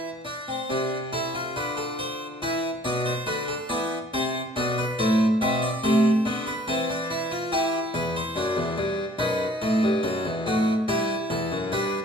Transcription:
0.00 0.21 E3 medium
0.00 0.21 E5 medium
0.25 0.46 D4 medium
0.48 0.69 C4 medium
0.70 1.54 C3 medium
0.70 0.97 D4 medium
1.13 1.34 E4 medium
1.13 1.40 A4 medium
1.35 2.39 F4 medium
1.56 2.40 D3 medium
1.56 1.77 B4 medium
1.77 1.98 A4 medium
1.99 2.26 C5 medium
2.42 2.69 E3 medium
2.42 2.69 E4 medium
2.42 2.69 B4 medium
2.84 3.11 B2 medium
2.84 3.11 D4 medium
2.84 3.05 D5 medium
3.06 3.27 C5 medium
3.26 3.54 D3 medium
3.26 3.54 D4 medium
3.26 3.48 B4 medium
3.48 3.69 A4 medium
3.69 3.97 E3 medium
3.69 3.97 B3 medium
3.69 3.96 D5 medium
4.14 4.40 C3 medium
4.14 4.41 C4 medium
4.14 4.40 C5 loud
4.56 4.83 B2 medium
4.56 4.83 D4 medium
4.56 4.77 A4 medium
4.78 4.99 B4 medium
4.99 5.25 A2 medium
4.99 5.25 E4 medium
4.99 5.25 C5 medium
5.41 5.67 B2 medium
5.41 5.68 C4 medium
5.41 5.62 E5 loud
5.62 5.83 D5 medium
5.84 6.10 C3 medium
5.84 6.10 A3 medium
5.84 6.44 C5 loud
6.25 6.51 D3 medium
6.25 6.51 B3 medium
6.47 6.67 B4 medium
6.68 7.49 E3 medium
6.68 6.88 C4 medium
6.68 7.49 A4 loud
6.90 7.09 D4 medium
7.10 7.30 E4 medium
7.31 7.51 F4 medium
7.52 7.78 E3 medium
7.52 8.33 E4 medium
7.52 7.78 G4 medium
7.94 8.20 E2 loud
7.94 8.14 B4 medium
8.16 9.17 C5 medium
8.36 8.56 F#2 medium
8.36 9.17 D4 medium
8.57 8.77 E2 loud
8.78 9.03 G2 loud
9.19 9.45 F#2 loud
9.19 10.83 D#4 loud
9.19 9.45 B4 medium
9.62 9.81 A2 medium
9.62 9.87 A4 medium
9.83 10.03 G2 loud
10.03 10.23 F#2 loud
10.03 10.29 A4 medium
10.25 10.45 E2 loud
10.46 10.72 A2 loud
10.46 10.72 F#4 medium
10.88 11.14 G2 loud
10.88 11.69 E4 loud
10.88 11.14 G4 loud
11.30 11.50 E2 loud
11.30 11.56 A4 medium
11.52 11.71 F#2 loud
11.72 11.98 G2 loud
11.72 11.98 D4 medium
11.72 11.98 B4 medium

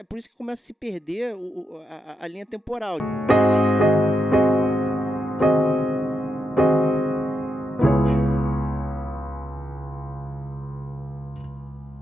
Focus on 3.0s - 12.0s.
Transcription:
3.00 3.30 A3 medium
3.00 3.29 F#4 medium
3.00 3.30 G#4 medium
3.00 3.24 C#5 medium
3.00 3.30 D#5 medium
3.29 4.82 G#2 medium
3.29 3.77 C4 medium
3.29 3.77 F#4 medium
3.29 3.78 G#4 medium
3.29 3.78 D#5 medium
3.79 4.29 C4 medium
3.79 4.29 F#4 soft
3.79 4.29 G#4 medium
3.79 4.30 D#5 medium
4.32 5.35 C4 medium
4.32 5.35 F#4 soft
4.32 5.35 G#4 medium
4.32 5.36 D#5 medium
5.40 6.51 C4 soft
5.40 6.52 F#4 soft
5.40 6.52 G#4 soft
5.40 6.52 D#5 medium
6.57 7.76 C4 medium
6.57 7.77 F#4 soft
6.57 7.77 G#4 soft
6.57 7.77 D#5 medium
7.79 11.35 C#2 medium
7.79 11.31 B3 soft
7.79 11.34 E4 soft
7.84 11.36 G#4 soft
7.84 11.39 C#5 medium

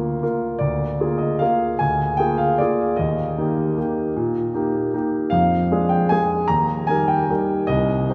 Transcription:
0.00 0.24 D2 soft
0.00 0.18 A#3 soft
0.00 0.18 F4 soft
0.00 0.19 A#4 soft
0.00 0.41 F5 medium
0.23 0.58 A#3 soft
0.23 0.58 F4 soft
0.23 0.58 A#4 soft
0.59 0.99 D2 soft
0.59 1.19 D5 medium
1.00 1.37 A#3 soft
1.00 1.37 F4 soft
1.00 1.37 G#4 soft
1.18 1.40 D#5 soft
1.39 1.76 A#3 soft
1.39 1.76 F4 soft
1.39 1.77 G#4 soft
1.39 1.79 F5 medium
1.79 2.18 D2 soft
1.79 2.18 G#5 medium
2.17 2.55 A#3 soft
2.17 2.55 F4 soft
2.17 2.55 G#4 soft
2.17 2.38 G5 medium
2.38 2.58 F5 medium
2.58 2.95 A#3 soft
2.58 2.95 F4 soft
2.58 2.95 G#4 soft
2.58 2.98 D5 medium
2.96 3.36 D#2 soft
2.96 5.13 D#5 medium
3.38 3.74 A#3 soft
3.38 3.74 D#4 soft
3.38 3.74 G4 soft
3.78 4.12 A#3 soft
3.78 4.12 D#4 soft
3.78 4.13 G4 soft
4.16 4.53 A#2 medium
4.54 4.90 A#3 soft
4.54 4.90 D#4 soft
4.54 4.90 G4 soft
4.94 5.29 A#3 soft
4.94 5.29 D#4 soft
4.94 5.29 G4 soft
5.30 5.70 F2 soft
5.30 5.90 F5 medium
5.72 6.08 G#3 soft
5.72 6.08 D4 soft
5.72 6.08 G#4 soft
5.89 6.10 G5 medium
6.09 6.46 G#3 soft
6.09 6.46 D4 soft
6.09 6.46 G#4 soft
6.09 6.49 G#5 medium
6.48 6.88 D#2 soft
6.48 6.88 A#5 medium
6.87 7.26 G3 soft
6.87 7.26 D#4 soft
6.87 7.26 A#4 soft
6.87 7.08 G#5 medium
7.08 7.68 G5 medium
7.29 7.65 G3 soft
7.29 7.65 D#4 soft
7.29 7.65 A#4 soft
7.67 8.08 C2 soft
7.67 8.14 D#5 medium
8.10 8.14 G3 soft
8.10 8.14 D#4 soft
8.10 8.14 C5 soft

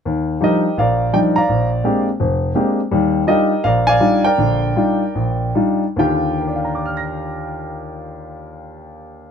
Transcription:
0.05 0.36 D#2 medium
0.41 0.64 F3 soft
0.41 0.65 G3 soft
0.41 0.65 D4 soft
0.41 0.65 D#4 soft
0.41 1.10 G4 soft
0.41 0.79 A#4 soft
0.41 0.76 D#5 medium
0.77 1.08 A#1 medium
0.77 1.46 A#4 medium
0.77 1.36 D5 medium
0.77 1.11 F5 medium
1.13 1.37 F3 soft
1.13 1.37 G3 soft
1.13 1.37 D4 soft
1.13 1.37 D#4 medium
1.13 1.19 G5 medium
1.36 2.04 D5 medium
1.36 2.04 F5 medium
1.36 1.69 A#5 medium
1.49 1.79 A#1 medium
1.84 2.08 G#3 soft
1.84 2.08 A#3 soft
1.84 2.08 C4 soft
1.84 2.08 D4 soft
1.84 2.08 G4 medium
2.20 2.51 F1 medium
2.55 2.79 G#3 soft
2.55 2.79 A#3 soft
2.55 2.79 C4 soft
2.55 2.79 D4 soft
2.55 2.79 G4 medium
2.91 3.23 D#2 medium
2.91 3.22 G3 medium
3.27 3.51 G3 soft
3.27 3.51 D4 soft
3.27 3.52 D#4 soft
3.27 3.52 F4 soft
3.27 3.98 G4 medium
3.27 3.65 A#4 medium
3.27 3.65 D#5 medium
3.64 3.95 A#1 medium
3.64 4.24 A#4 medium
3.64 3.87 D5 medium
3.64 3.85 F5 medium
3.87 4.24 D5 medium
3.87 4.59 F5 medium
3.87 4.21 G#5 medium
4.00 4.25 G3 medium
4.00 4.25 D4 soft
4.00 4.25 D#4 soft
4.00 4.25 F4 medium
4.24 5.52 A#4 medium
4.24 5.53 D5 medium
4.24 5.52 G5 medium
4.38 4.71 A#1 medium
4.38 4.71 D3 medium
4.76 5.02 G3 soft
4.76 5.02 D4 soft
4.76 5.02 D#4 soft
4.76 5.02 F4 soft
5.15 5.50 A#1 medium
5.55 5.83 G3 soft
5.55 5.83 D4 soft
5.55 5.83 D#4 soft
5.55 5.83 F4 soft
5.96 9.30 D#2 medium
5.96 9.30 D3 medium
5.96 9.30 F4 medium
5.96 9.30 G4 medium
5.96 9.30 G5 medium
6.40 9.30 A#4 soft
6.47 9.30 D5 soft
6.56 9.30 F5 soft
6.65 9.30 A#5 soft
6.75 9.30 D6 soft
6.86 9.30 F6 soft
6.97 9.30 A#6 soft

